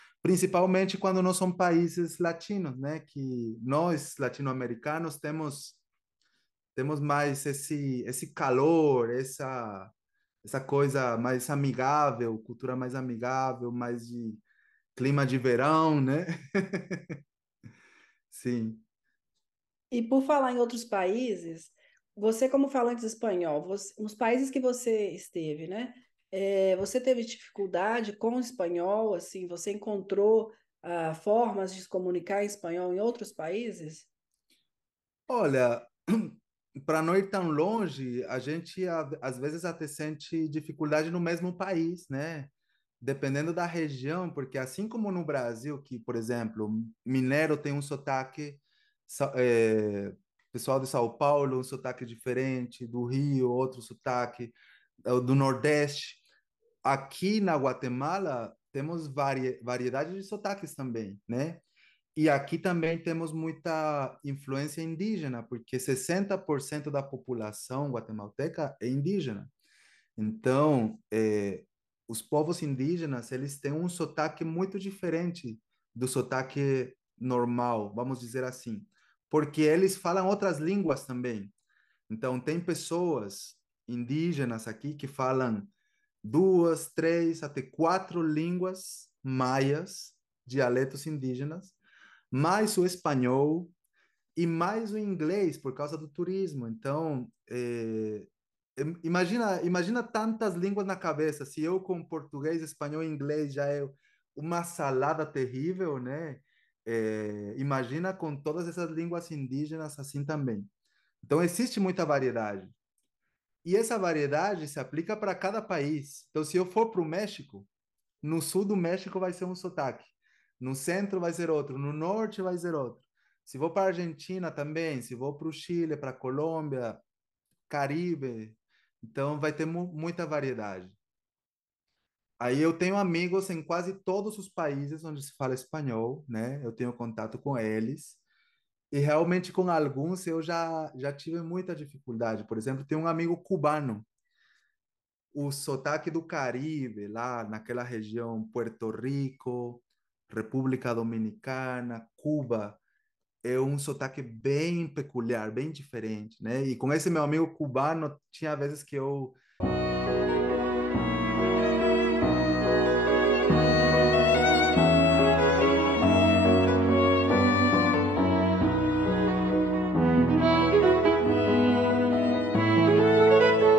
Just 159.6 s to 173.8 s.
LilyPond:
<<
  \new Staff \with { instrumentName = "Violin" } { \time 3/4 \key b \major \tempo 4 = 140 dis''4. ais'8 b'4 | cis''4. dis''8 e''4 | dis''4. b'8 cis''4 | dis''4. e''8 fis''4 |
e''4. b'8 cis''4 | e''4. b'8 cis''4 | d''4. a'8 ais'4 | b'2~ b'8 r8 |
\key e \major r4 cis''4 b'4 | e''4 b'4 dis''4 | cis''4 fis''4 e''4 | }
  \new Staff \with { instrumentName = "Cello" } { \time 3/4 \key b \major fis'4 gis'4 fis'4 | e'2. | dis'4 gis'2 | fis'2 dis'4 |
cis'4 gis'4 e'4 | dis'4 cis'2 | b4 b4 cis'4 | dis'4 gis'8 fis'8 dis'8 fis'8 |
\key e \major b8. dis'16 e'8. gis'16 fis'8 e'8 | b2~ b8 r8 | e'8. gis'16 a'8. cis''16 b'8 a'8 | }
  \new Staff \with { instrumentName = "Grand piano" } { \time 3/4 \key b \major b,,4 <dis' fis' b'>4 <dis' fis' b'>4 | b,,4 <e' fis' ais'>4 <e' fis' ais'>4 | b,,4 <dis' fis' b'>4 <dis' fis' b'>4 | dis,4 <dis' fis' b'>4 <dis' fis' b'>4 |
e,4 <cis' gis' cis''>4 <cis' gis' cis''>4 | fis,4 <ais fis' cis''>4 <ais fis' cis''>4 | <g, g d' b'>4 <g, f f' b'>4 <fis, fis e' cis''>4 | b,,4 <fis dis' b'>4 <fis dis' b'>4 |
\key e \major e,8 b,8 e'8 b'8 e''8 gis'8 | gis,8 gis8 e'8 b'8 e''8 b'8 | a,8 e8 e'8 a'8 e''8 cis''8 | }
  \new Staff \with { instrumentName = "Viola" } { \time 3/4 \key b \major b2. | ais2. | b2.~ | b2. |
cis'2. | ais2. | b2 e'4 | dis'2~ dis'8 r8 |
\key e \major b8. dis'16 e'8. gis'16 fis'8 e'8 | b2~ b8 r8 | e'8. gis'16 a'8. cis''16 b'8 a'8 | }
>>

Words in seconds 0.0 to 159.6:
Principalmente quando não são países latinos, né? Que nós, latino-americanos, temos temos mais esse esse calor, essa essa coisa mais amigável, cultura mais amigável, mais de clima de verão, né? Sim. E por falar em outros países, você como falante espanhol, você- nos países que você esteve, né? É, você teve dificuldade com o espanhol, assim, você encontrou ah, formas de se comunicar em espanhol em outros países? Olha, para não ir tão longe, a gente às vezes até sente dificuldade no mesmo país, né? dependendo da região, porque assim como no Brasil, que, por exemplo, mineiro tem um sotaque, é, pessoal de São Paulo, um sotaque diferente, do Rio, outro sotaque, do Nordeste. Aqui na Guatemala, temos vari, variedade de sotaques também, né? E aqui também temos muita influência indígena, porque 60% da população guatemalteca é indígena. Então, é, os povos indígenas, eles têm um sotaque muito diferente do sotaque normal, vamos dizer assim, porque eles falam outras línguas também. Então, tem pessoas indígenas aqui que falam duas, três, até quatro línguas maias, dialetos indígenas, mais o espanhol e mais o inglês por causa do turismo. Então, é, imagina, imagina tantas línguas na cabeça. Se eu com português, espanhol e inglês já é uma salada terrível, né? É, imagina com todas essas línguas indígenas assim também. Então, existe muita variedade. E essa variedade se aplica para cada país. Então, se eu for para o México, no sul do México vai ser um sotaque. No centro vai ser outro, no norte vai ser outro. Se vou para a Argentina também, se vou para o Chile, para a Colômbia, Caribe, então vai ter mu muita variedade. Aí eu tenho amigos em quase todos os países onde se fala espanhol, né? Eu tenho contato com eles. E realmente com alguns eu já já tive muita dificuldade. Por exemplo, tem um amigo cubano o sotaque do Caribe, lá naquela região, Puerto Rico, República Dominicana, Cuba, é um sotaque bem peculiar, bem diferente, né? E com esse meu amigo cubano, tinha vezes que eu